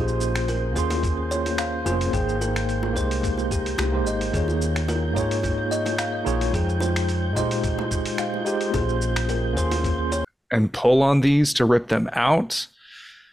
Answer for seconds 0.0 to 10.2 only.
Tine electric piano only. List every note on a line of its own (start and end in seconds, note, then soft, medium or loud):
0.00 0.71 A#3 medium
0.00 0.72 C#4 medium
0.00 0.73 F4 medium
0.00 0.73 G#4 medium
0.00 0.74 C5 medium
0.73 1.81 A#3 medium
0.73 1.82 C#4 medium
0.73 1.83 F4 medium
0.77 1.83 G#4 medium
0.77 1.84 C6 loud
1.85 2.00 A#3 medium
1.85 2.00 C#4 medium
1.85 2.00 F4 medium
1.85 2.01 G#4 medium
1.85 2.01 C5 loud
2.11 2.92 A#3 medium
2.11 2.92 D#4 medium
2.11 2.94 G#4 medium
2.11 2.93 G5 medium
2.16 2.94 C5 medium
2.93 3.89 A#3 medium
2.93 3.89 D#4 medium
2.93 3.90 G4 medium
2.97 3.91 G#3 medium
2.97 3.92 C5 loud
3.92 4.31 G#3 medium
3.92 4.29 A#3 medium
3.92 4.30 D#4 medium
3.92 4.30 G4 medium
3.92 4.31 C5 medium
4.30 5.11 A#3 medium
4.30 5.12 D#4 medium
4.30 5.13 F4 medium
4.35 5.13 G#4 medium
4.35 5.14 C#5 medium
5.14 6.22 A#3 medium
5.14 6.22 D#4 medium
5.14 6.23 F4 medium
5.18 6.24 G#4 medium
5.18 6.25 C#5 loud
6.24 6.40 A#3 medium
6.24 6.40 D#4 medium
6.24 6.41 F4 medium
6.24 6.41 G#4 medium
6.24 6.41 C#5 medium
6.51 7.32 G#3 medium
6.51 7.32 D#4 medium
6.51 7.33 F4 medium
6.55 7.34 C5 medium
6.55 7.34 G5 medium
7.33 8.42 G#3 medium
7.33 8.43 D#4 medium
7.33 8.43 F4 medium
7.38 8.44 G4 medium
7.38 8.45 C5 loud
8.45 8.60 G#3 medium
8.45 8.60 D#4 medium
8.45 8.61 F4 medium
8.45 8.61 G4 medium
8.45 8.61 C5 loud
8.70 9.52 A#3 medium
8.70 9.52 C#4 medium
8.70 9.53 F4 medium
8.75 9.54 G#4 medium
8.75 9.54 C5 medium
9.53 10.25 A#3 medium
9.53 10.25 C#4 medium
9.53 10.25 F4 medium
9.57 10.25 G#4 medium
9.57 10.25 C6 loud